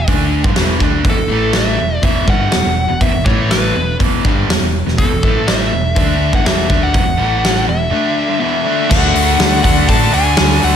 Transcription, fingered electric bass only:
0.08 D2
0.45 G1
0.57 E1
0.81 D2
1.05 E1
1.18 E1
1.31 A1
1.81 E1
2.03 E1
2.28 G1
2.55 E1
2.65 E1
2.91 E1
3.01 E1
3.15 E1
3.26 A1
3.76 E1
4.00 E1
4.25 G1
4.48 E1
4.61 E1
4.86 E1
4.99 E1
5.11 E1
5.24 A1
5.72 E1
5.97 D2
6.33 G1
6.45 E1
6.70 D2
6.94 E1
7.06 E1
7.19 A1
7.67 E1
8.92 D2
9.16 D2
9.40 D2
9.65 D2
9.89 A2
10.13 D2
10.39 D2
10.63 D2

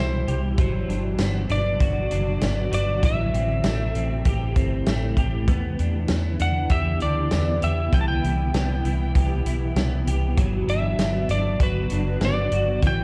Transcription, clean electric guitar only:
Already playing: E3 B3 E4 G4
0.28 G4
0.58 F#3
0.89 D4
1.19 B3
1.50 D4
1.80 F#4
2.11 D4
2.42 B3
2.72 F#4
3.03 E3
3.34 C4
3.64 A3
3.96 C4
4.26 G4
4.56 C4
4.87 A3
5.18 G4
5.48 B3
5.79 D4
6.10 B3
6.40 D4
6.70 G4
7.01 D4
7.32 B3
7.62 G4
7.93 E3
8.23 E4
8.55 B3
8.85 E4
9.15 G4
9.46 E4
9.77 B3
10.07 G4
10.38 F#3
10.69 D4
11.00 B3
11.31 D4
11.61 F#4
11.92 D4
12.22 B3
12.53 F#4
12.84 E3

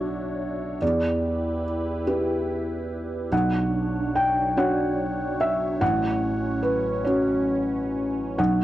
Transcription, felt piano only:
Already playing: B1 D4 F#4 C#5 E5 F#5
0.81 E2 D5
2.07 E4 G4 B4
3.32 B1 F#5
4.15 G5
4.57 D4 F#4 C#5 F#5
5.41 E5
5.81 A1 F#5
6.63 B4
7.05 C#4 F#4 C#5
8.38 B1 F#5

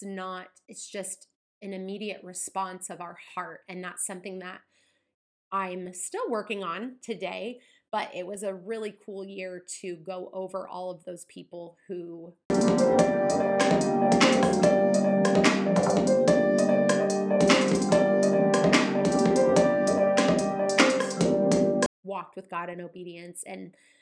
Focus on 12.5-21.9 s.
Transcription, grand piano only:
Already playing: D5
12.78 C5
12.99 D5
13.30 D#5
13.40 D5
13.71 D#5
14.02 D5
14.22 C5
14.63 D5
14.94 D#5
15.04 D5
15.35 D#5
15.66 D5
16.07 C5
16.28 D5
16.59 D#5
16.69 D5
17.00 D#5
17.30 D5
17.51 C5
17.92 D5
18.23 D#5
18.33 D5
18.64 D#5
18.95 D5
19.36 C5
19.56 D5
19.87 D#5
19.97 D5
20.28 D#5
20.59 D5
20.80 C5

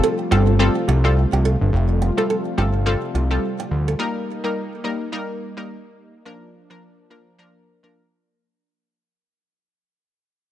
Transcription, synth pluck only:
0.31 G3 C4 F4 A4
0.59 G3 C4 F4 A4
1.04 G3 C4 F4 A4
2.17 G3 C4 F4 A4
2.58 G3 C4 F4 A4
2.86 G3 C4 F4 A4
3.31 G3 C4 F4 A4
3.99 G3 A#3 D#4 A#4
4.44 G3 A#3 D#4 A#4
4.84 G3 A#3 D#4 A#4
5.12 G3 A#3 D#4 A#4
5.57 G3 A#3 D#4 A#4
6.25 F3 A#3 D4 A#4
6.70 F3 A#3 D4 A#4
7.10 F3 A#3 D4 A#4
7.38 F3 A#3 D4 A#4
7.83 F3 A#3 D4 A#4

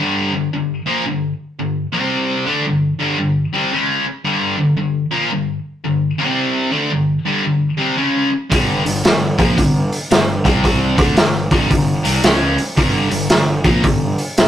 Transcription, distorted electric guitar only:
0.00 G2 D3 G3
0.33 G2 D3
0.53 G2 D3
0.86 A#2 F3 A#3
1.06 G2 D3
1.59 G2 D3
1.92 C3 G3 C4
2.46 D3 A3 D4
2.66 G2 D3
3.00 G2 D3 G3
3.18 G2 D3
3.53 C3 G3 C4
3.72 C#3 G#3 C#4
4.06 muted distorted electric guitar stroke
4.25 G2 D3 G3
4.57 G2 D3
4.77 G2 D3
5.11 A#2 F3 A#3
5.31 G2 D3
5.84 G2 D3
6.18 C3 G3 C4
6.71 D3 A3 D4
6.91 G2 D3
7.26 G2 D3 G3
7.44 G2 D3
7.78 C3 G3 C4
7.97 C#3 G#3 C#4
8.32 muted distorted electric guitar stroke
8.50 G2 D3 G3
8.85 G2 D3
9.04 G2 D3
9.38 A#2 F3 A#3
9.57 G2 D3
10.11 G2 D3
10.44 C3 G3 C4
10.97 D3 A3 D4
11.17 G2 D3
11.51 G2 D3 G3
11.70 G2 D3
12.03 C3 G3 C4
12.23 C#3 G#3 C#4
12.58 muted distorted electric guitar stroke
12.76 G2 D3 G3
13.11 G2 D3
13.31 G2 D3
13.64 A#2 F3 A#3
13.84 G2 D3
14.38 G2 D3

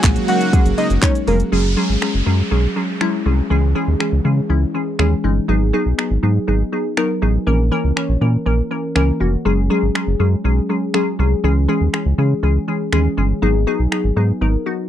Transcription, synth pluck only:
0.04 F#3 G#3 A#3 C#4 G#4
0.28 F#3 G#3 A#3 C#4 D#4
0.53 F#3 G#3 A#3 C#4 G#4
0.78 F#3 G#3 A#3 C#4 G#4
1.02 F#3 G#3 A#3 C#4 D#4
1.27 F#3 G#3 A#3 C#4 G#4
1.52 F#3 G#3 C#4 G#4
1.77 F#3 G#3 C#4 G#4
2.02 F#3 G#3 C#4 G#4
2.26 F#3 G#3 C#4 G#4
2.51 F#3 G#3 C#4 G#4
2.76 F#3 G#3 C#4 G#4
3.01 F#3 G#3 C#4 E4
3.26 F#3 G#3 C#4 G#4
3.50 E3 G#3 C#4 G#4
3.75 E3 G#3 C#4 G#4
4.00 E3 G#3 C#4 G#4
4.25 E3 G#3 C#4 G#4
4.49 E3 G#3 C#4 E4
4.74 E3 G#3 C#4 G#4
4.99 E3 G#3 C#4 G#4
5.24 E3 G#3 C#4 D#4
5.48 F#3 B3 D#4 G#4
5.73 F#3 B3 D#4 G#4
5.98 F#3 B3 D#4 G#4
6.23 F#3 B3 D#4 G#4
6.48 F#3 B3 D#4 G#4
6.72 F#3 B3 D#4 G#4
6.97 F#3 B3 D#4 A#4
7.22 F#3 B3 D#4 G#4
7.47 E3 A#3 C#4 A#4
7.71 E3 A#3 C#4 A#4
7.96 E3 A#3 C#4 C#5
8.21 E3 A#3 C#4 A#4
8.46 E3 A#3 C#4 A#4
8.71 E3 A#3 C#4 A#4
8.95 E3 A#3 C#4 A#4
9.20 E3 A#3 C#4 F#4
9.45 F#3 G#3 C#4 G#4
9.70 F#3 G#3 C#4 G#4
9.95 F#3 G#3 C#4 G#4
10.20 F#3 G#3 C#4 G#4
10.44 F#3 G#3 C#4 G#4
10.69 F#3 G#3 C#4 G#4
10.94 F#3 G#3 C#4 G#4
11.19 F#3 G#3 C#4 G#4
11.44 E3 G#3 C#4 G#4
11.68 E3 G#3 C#4 G#4
11.93 E3 G#3 C#4 G#4
12.18 E3 G#3 C#4 G#4
12.43 E3 G#3 C#4 G#4
12.68 E3 G#3 C#4 G#4
12.93 E3 G#3 C#4 G#4
13.17 E3 G#3 C#4 G#4
13.42 F#3 B3 D#4 G#4
13.67 F#3 B3 D#4 G#4
13.92 F#3 B3 D#4 G#4
14.16 F#3 B3 D#4 G#4
14.41 F#3 B3 D#4 A#4
14.66 F#3 B3 D#4 F#4

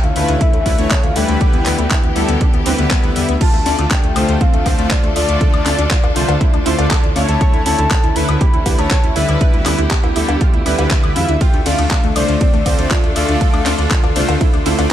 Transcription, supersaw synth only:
0.16 D3 A3 E4 B4
0.66 D3 A3 E4 B4
0.79 D3 A3 E4 C#5
1.16 D3 G3 E4 B4
1.66 D3 G3 E4 B4
2.16 D3 G3 E4 A4
2.66 D3 G3 E4 B4
2.79 D3 G3 E4 B4
3.16 G3 E4 E5
3.66 D3 A3 F4 D5
4.16 D3 A3 F4 C5
4.66 D3 A3 F4 C5
4.79 D3 A3 F4 D5
5.16 D3 A3 F4 D5
5.66 D3 A3 F4 D5
6.16 D3 A3 F4 C5
6.66 D3 A3 F4 C5
6.79 D3 A3 F4 D5
7.16 D3 A3 E4 C#5
7.66 D3 A3 E4 C#5
8.16 D3 A3 E4 B4
8.66 D3 A3 E4 B4
8.79 D3 A3 E4 C#5
9.16 D3 G3 E4 B4
9.66 D3 G3 E4 B4
10.16 D3 G3 E4 A4
10.66 D3 G3 E4 B4
10.79 D3 G3 E4 B4
11.16 G3 E4 E5
11.66 D3 A3 F4 D5
12.16 D3 A3 F4 C5
12.66 D3 A3 F4 C5
12.79 D3 A3 F4 D5
13.16 D3 A3 F4 D5
13.66 D3 A3 F4 D5
14.16 D3 A3 F4 C5
14.66 D3 A3 F4 C5
14.79 D3 A3 F4 D5

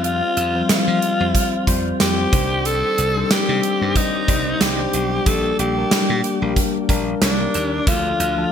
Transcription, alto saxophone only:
0.05 F4
0.71 F4
2.01 G4
2.66 A4
3.31 G4
3.97 D#4
4.62 G4
5.27 A4
5.60 G4
7.23 D4
7.88 F4

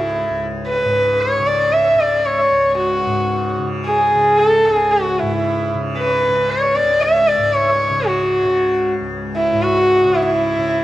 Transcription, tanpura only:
Already playing: C#2 G#2 C#3
0.30 C#2
0.84 G#2
1.39 C#3
1.96 C#3
2.51 C#2
3.06 G#2
3.59 C#3
4.15 C#3
4.67 C#2
5.22 G#2
5.75 C#3
6.29 C#3
6.83 C#2
7.38 G#2
7.90 C#3
8.44 C#3
9.01 C#2
9.52 G#2
10.05 C#3
10.59 C#3

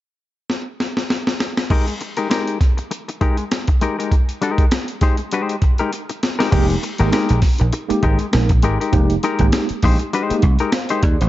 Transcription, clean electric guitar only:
1.71 G#3 D#4 G4 A#4
1.88 muted clean electric guitar stroke
2.01 muted clean electric guitar stroke
2.17 G#3 D#4 G4 A#4
2.30 G#3 D#4 G4 A#4
2.60 muted clean electric guitar stroke
2.77 muted clean electric guitar stroke
2.91 muted clean electric guitar stroke
3.08 muted clean electric guitar stroke
3.21 G#3 D#4 G4 A#4
3.39 muted clean electric guitar stroke
3.52 muted clean electric guitar stroke
3.68 muted clean electric guitar stroke
3.81 G#3 D#4 G4 A#4
3.99 G#3 D#4 G4 A#4
4.42 G#3 D#4 G4 A#4
4.72 muted clean electric guitar stroke
5.02 G#3 D#4 G4 C5
5.18 muted clean electric guitar stroke
5.33 G#3 D#4 G4 C5
5.63 muted clean electric guitar stroke
5.79 G#3 D#4 G4 A#4
5.93 muted clean electric guitar stroke
6.10 muted clean electric guitar stroke
6.39 G#3 D#4 G4 A#4
6.51 G#3 D#4 G4 A#4
6.69 muted clean electric guitar stroke
6.83 muted clean electric guitar stroke
7.00 G#3 D#4 G4 A#4
7.12 G#3 D#4 G4 A#4
7.42 muted clean electric guitar stroke
7.60 muted clean electric guitar stroke
7.73 muted clean electric guitar stroke
7.90 muted clean electric guitar stroke
8.03 G#3 D#4 G4 A#4
8.20 muted clean electric guitar stroke
8.33 muted clean electric guitar stroke
8.51 muted clean electric guitar stroke
8.63 G#3 D#4 G4 A#4
8.80 G#3 D#4 G4 A#4
9.24 G#3 D#4 G4 A#4
9.54 muted clean electric guitar stroke
9.84 G#3 D#4 G4 C5
10.00 muted clean electric guitar stroke
10.13 G#3 D#4 G4 C5
10.44 muted clean electric guitar stroke
10.60 G#3 D#4 G4 A#4
10.90 G#3 D#4 G4 C5
11.22 muted clean electric guitar stroke

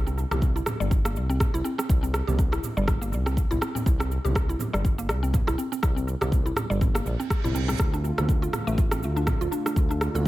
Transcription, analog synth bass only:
Already playing: C2
0.31 C2
0.80 G1
1.16 C2
1.54 C2
1.90 C2
2.28 C2
2.77 G1
3.12 C2
3.51 C2
3.86 C2
4.25 C2
4.74 G1
5.09 C2
5.48 C2
5.83 C2
6.22 C2
6.71 G1
7.06 A#1
7.44 C2
7.80 D2
8.18 D2
8.67 A1
9.02 D2
9.41 D2
9.76 D2
10.15 D2

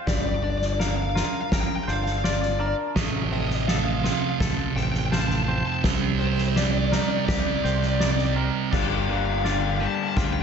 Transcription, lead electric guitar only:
0.07 D5
0.14 D5
0.21 D5
0.27 D5
0.35 D5
0.43 D5
0.50 D5
0.58 D5
0.66 D5
0.73 D5
0.80 F5
0.88 F5
0.95 F5
1.02 F5
1.10 F5
1.18 F5
1.25 F5
1.33 F5
1.41 F5
1.54 G5
1.61 G5
1.67 G5
1.76 G5
1.84 G5
1.89 F5
1.96 F5
2.04 F5
2.12 F5
2.18 F5
2.25 D5
2.33 D5
2.42 D5
2.50 D5
2.59 D5
2.66 D5
3.33 D#5
3.41 D#5
3.48 D#5
3.55 D#5
3.62 D#5
3.68 F5
3.75 F5
3.84 F5
3.91 F5
4.00 F5
4.06 F5
4.13 F5
4.21 F5
4.29 F5
4.76 G5
4.83 G5
4.92 G5
4.99 G5
5.06 G5
5.12 A5
5.19 A5
5.28 A5
5.36 A5
5.43 A5
5.50 A5
5.58 A5
5.66 A5
5.73 A5
6.19 C5
6.27 C5
6.33 C5
6.42 C5
6.48 C5
6.56 D5
6.64 D5
6.71 D5
6.78 D5
6.85 D5
6.93 D5
7.02 D5
7.10 D5
7.17 D5
7.25 D5
7.32 D5
7.41 D5
7.47 D5
7.56 D5
7.64 D5
7.72 D5
7.78 D5
7.87 D5
7.95 D5
8.03 D5
8.10 D5
8.17 D5
8.24 D5
8.72 F5
8.80 F5
8.88 F5
8.95 F5
9.02 F5
9.10 F5
9.16 F5
9.25 F5
9.33 F5
9.39 F5
9.47 F5
9.54 F5
9.61 F5
9.69 F5
9.77 F5 A5
9.88 A5
9.95 A5
10.03 A5
10.09 A5
10.17 G5
10.25 G5
10.33 G5

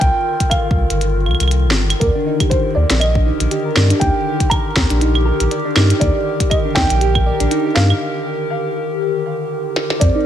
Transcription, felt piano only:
0.00 G5
0.50 F5
2.00 A#4
2.50 C5
2.75 D5
3.00 D#5
4.00 G5
4.50 A#5
6.00 D5
6.50 D#5
6.75 G5
7.75 F5
10.00 D5

